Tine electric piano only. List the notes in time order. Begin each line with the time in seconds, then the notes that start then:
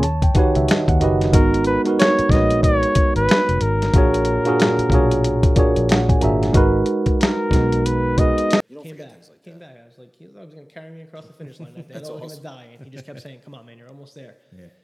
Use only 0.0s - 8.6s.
0.04 A5
0.23 G5
0.34 D#3 D#4 F#4 G4 B4 F#5
0.39 C#5
0.56 E5
0.69 D#5
0.89 F#5
1.00 D#3 D#4 F#4 G4 B4 D#5
1.04 D#5
1.32 G#3 D#4 F#4 A#4
1.37 B3
1.85 G#3 D#4 F#4 A#4
1.89 B4
2.30 G#3 D#4 F#4 B4
2.35 C#5
3.93 A#2 A#3 D4 F#4 G#4
3.98 C#5
4.45 A#2 A#3 D4 F#4 G#4
4.49 A#4
4.90 A#2 A#3 D4 F#4 G#4
4.95 C#5
5.55 A#2 A#3 D4 F#4 G#4 D5
5.59 C#5
5.91 F#5
6.09 G#5
6.20 A#2 A#3 D4 F#4 G#4 A#5
6.24 E5
6.53 G#3 D#4 F#4 A#4
6.57 B4
7.51 G#3 D#4 F#4 A#4
7.56 B3
8.16 G#3 D#4 F#4 G#4
8.21 B4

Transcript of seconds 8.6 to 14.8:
You don't came forget back. things like came that. back. I was like, he was gonna carry me across the finish line that day. I That's thought I was awesome. gonna die, and he just kept saying, "Come on, man, you're almost there." yeah.